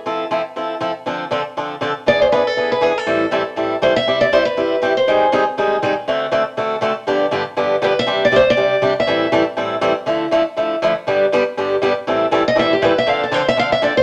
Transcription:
X:1
M:4/4
L:1/8
Q:"Swing" 1/4=240
K:Am
V:1 name="Steel-string acoustic guitar"
z8 | z8 | d c B A2 B ^G A- | A6 c e- |
[K:C] e d c B3 z c- | c3 z4 z | z8 | z6 B e- |
e d c d3 z e- | e3 z4 z | z8 | z8 |
[K:Am] z3 ^d e G B e | f A c e f e d c |]
V:2 name="Steel-string acoustic guitar"
[F,CEA] z [F,CEA] z [F,CEA] z [F,CEA] z | [D,F,CDA] z [D,F,CDA] z [D,F,CDA] z [D,F,CDA] z | [E,B,D^G] z [E,B,DG] z [E,B,DG] z [E,B,DG] z | [A,,E,G,CEA] z [A,,E,G,CEA] z [A,,E,G,CEA] z [A,,E,G,CEA] z |
[K:C] [C,G,CEG] z [C,G,CEG] z [C,G,CEG] z [C,G,CEG] z | [_A,,_E,G,C_E_A] z [A,,E,G,CEA] z [A,,E,G,CEA] z [A,,E,G,CEA] z | [D,A,C^FA] z [D,A,CFA] z [D,A,CFA] z [D,A,CFA] z | [G,,D,F,B,DG] z [G,,D,F,B,DG] z [G,,D,F,B,DG] z [G,,D,F,B,DG] z |
[C,G,CDG] z [C,G,CDG] z [C,G,CDG] z [C,G,CDG] z | [A,,E,G,CEA] z [A,,E,G,CEA] z [A,,E,G,CEA] z [A,,E,G,CEA] z | [D,F,A,E] z [D,F,A,E] z [D,F,A,E] z [D,F,A,E] z | [G,,D,G,B,DG] z [G,,D,G,B,DG] z [G,,D,G,B,DG] z [G,,D,G,B,DG] z |
[K:Am] [A,,E,G,CEA] z [A,,E,G,CEA] z [A,,E,G,CEA] z [A,,E,G,CEA] z | [D,F,CDA] z [D,F,CDA] z [D,F,CDA] z [D,F,CDA] z |]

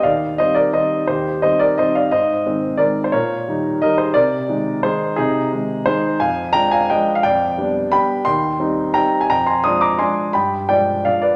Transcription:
X:1
M:3/4
L:1/16
Q:1/4=174
K:Cm
V:1 name="Grand piano"
[df]4 [ce]2 [Bd]2 [ce]4 | [Gc]4 [ce]2 [Bd]2 [ce]2 [df]2 | [ce]8 [Bd]3 c | [B_d]8 [Be]2 [Ac]2 |
[Bd]8 [Ac]4 | [EA]8 [Ac]4 | [fa]4 [gb]2 [fa]2 [eg]3 f | [dg]8 [g=b]4 |
[gc']8 [gb]3 a | [gb]2 [ac']2 [c'e']2 [bd']2 [ac']4 | [g=b]4 [dg]4 [df]2 [=Bd]2 |]
V:2 name="Grand piano" clef=bass
E,,4 [E,G,C]4 [E,G,C]4 | E,,4 [E,G,C]4 [E,G,C]4 | A,,4 [E,A,C]4 [E,A,C]4 | B,,4 [E,G,E]4 [E,G,E]4 |
C,4 [E,A,E]4 [E,A,E]4 | C,4 [E,A,E]4 [E,A,E]4 | F,,4 [F,A,D]4 [F,A,D]4 | F,,4 [G,=B,D]4 [G,B,D]4 |
E,,4 [G,CE]4 [G,CE]4 | F,,4 [F,A,D]4 [F,A,D]4 | G,,4 [F,A,D]4 [F,A,D]4 |]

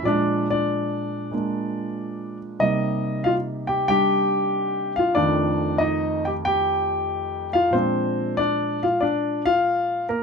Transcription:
X:1
M:4/4
L:1/8
Q:"Swing" 1/4=94
K:Bbmix
V:1 name="Grand piano"
[Dd] [Dd]6 z | e2 [Ff] [Gg] [Gg]3 [Ff] | [Dd]2 [Ee] [Gg] [Gg]3 [Ff] | [Cc]2 [Dd] [Ff] [Dd] [Ff]2 [B,B] |]
V:2 name="Grand piano" clef=bass
[B,,F,A,]4 [A,B,D]4 | [C,G,B,E]4 [G,D]4 | [F,,E,F,=A,]8 | [B,,F,A,D]8 |]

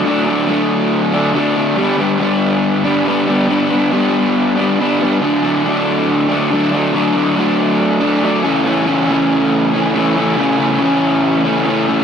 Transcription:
X:1
M:4/4
L:1/8
Q:1/4=140
K:D
V:1 name="Overdriven electric guitar"
[D,F,A,D] [F,A,D] [D,F,A,D]3 [F,A,D] [D,F,A,D] [F,A,D] | [G,,D,G,B,D] [G,B,D] [G,,D,G,B,D]3 [G,B,D] [D,G,B,D] [G,B,D] | [G,,D,G,B,D] [G,B,D] [G,,D,G,B,D]3 [G,B,D] [D,G,B,D] [G,B,D] | [D,F,A,D] [F,A,D] [D,F,A,D]3 [F,A,D] [D,F,A,D] [F,A,D] |
[D,F,A,D] [F,A,D] [D,F,A,D]3 [F,A,D] [D,F,A,D] [C,E,A,C] | [C,E,A,C] [E,A,C] [C,E,A,C]3 [E,A,C] [C,E,A,C] [E,A,C] | [C,E,A,C] [E,A,C] [C,E,A,C]3 [E,A,C] [C,E,A,C] [E,A,C] |]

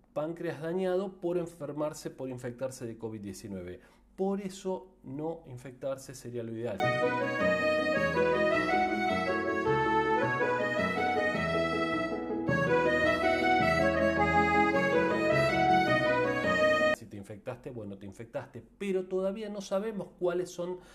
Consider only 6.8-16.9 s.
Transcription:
X:1
M:6/8
L:1/16
Q:3/8=106
K:E
V:1 name="Accordion"
d2 B2 c2 d6 | c2 B2 d2 e2 f2 f2 | e2 c2 c2 A4- A3/2 B/2 | c2 B2 d2 e2 f2 d2 |
e8 z4 | c2 B2 d2 e2 f2 f2 | e2 c3/2 d/2 c2 G6 | c2 B2 d2 e2 f2 f2 |
d2 B2 c2 d6 |]
V:2 name="Fiddle"
d2 B2 c2 d6 | c2 B2 d2 e2 f2 f2 | e2 c2 c2 A6 | c2 B2 d2 e2 f2 d2 |
e8 z4 | c2 B2 d2 e4 f2 | e2 c2 c2 G6 | c2 B2 d2 e2 f2 f2 |
d2 B2 c2 d6 |]
V:3 name="Harp"
z12 | z12 | z12 | z12 |
z12 | c2 B2 d2 e2 f2 f2 | e2 c2 c2 G6 | c2 B2 d2 e2 f2 f2 |
d2 B2 c2 d6 |]
V:4 name="Upright piano"
B,,2 [B,CD]2 [B,CD]2 F,,2 [B,CD]2 [B,CD]2 | E,,2 [G,EF]2 [G,EF]2 B,,,2 [G,EF]2 [G,EF]2 | F,,2 [A,EF]2 [A,EF]2 C,,2 [A,EF]2 [A,EF]2 | B,,2 [B,DG]2 [B,DG]2 F,,2 [B,DG]2 [B,DG]2 |
E,,2 [B,EG]2 [B,EG]2 B,,,2 [B,EG]2 [B,EG]2 | [E,,,E,,]2 [B,EF]2 [B,EF]2 B,,,2 [B,EF]2 [B,EF]2 | [E,,,E,,]2 [G,CE]2 [G,CE]2 E,,2 [G,CE]2 [G,CE]2 | [F,,,F,,]2 [F,A,E]2 [F,A,E]2 C,,2 [F,A,E]2 [F,A,E]2 |
[B,,,B,,]2 [B,CD]2 [B,CD]2 F,,2 [B,CD]2 [B,CD]2 |]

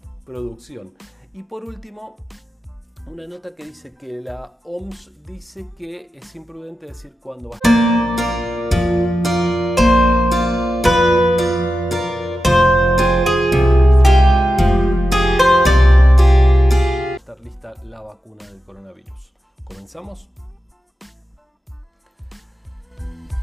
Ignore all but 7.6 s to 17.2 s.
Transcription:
X:1
M:9/8
L:1/16
Q:3/8=37
K:none
V:1 name="Bouzouki"
d8 c4 B4 z2 | c3 _A3 G4 A c d4 z2 |]
V:2 name="Steel-string acoustic guitar"
_B,2 [F_Bd]2 F,2 [FBd]2 B,2 [Fd]2 F,2 [Fd]2 [FBd]2 | F,2 [F_Ag]2 C,2 [_A,FG]2 F,2 [FGA]2 C,2 [FGA]2 [FGA]2 |]
V:3 name="Upright bass" clef=bass
_B,,,4 F,,4 B,,,4 F,,6 | F,,,4 C,,4 F,,,4 C,,6 |]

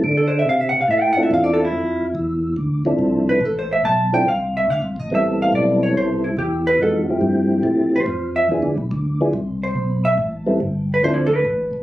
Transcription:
X:1
M:4/4
L:1/16
Q:"Swing" 1/4=142
K:Ddor
V:1 name="Hollow-body jazz guitar"
z A c e f e ^f =f e g ^f e =f d A E- | E3 z8 z3 B2 | (3A2 c2 e2 a2 g2 f2 e2 f2 ^d2 | e2 f2 d2 ^c2 =c2 E2 G2 B2 |
A2 z8 c4 e2 | z8 z2 c4 e2 | z6 z B c E A B4- B |]
V:2 name="Tonewheel organ"
z8 z2 [CDEFA]6 | z8 z2 [F,CDEA]6 | z6 [F,CDEA]2 z8 | [G,B,CEA]8- [G,B,CEA]2 z6 |
[E,^G,B,^D^F]2 [=F,A,CE=G]8 z6 | [F,B,DE^G]2 z4 [F,B,DEG]2 z8 | z2 [G,B,CEA]2 z4 [F,CDEA]2 z6 |]
V:3 name="Tonewheel organ" clef=bass
D,4 C,2 C,2 A,,4 E,,4 | F,,4 E,,4 D,,2 D,,2 C,,4 | A,,,4 B,,,4 C,,4 (3D,,2 C,,2 A,,,2 | A,,,4 B,,,4 C,,4 E,,4 |
F,,4 G,,4 A,,4 F,,4 | (3E,,2 D,,2 B,,,2 D,,4 C,,4 B,,,4 | A,,,4 G,,,4 D,,4 A,,,2 A,,,2 |]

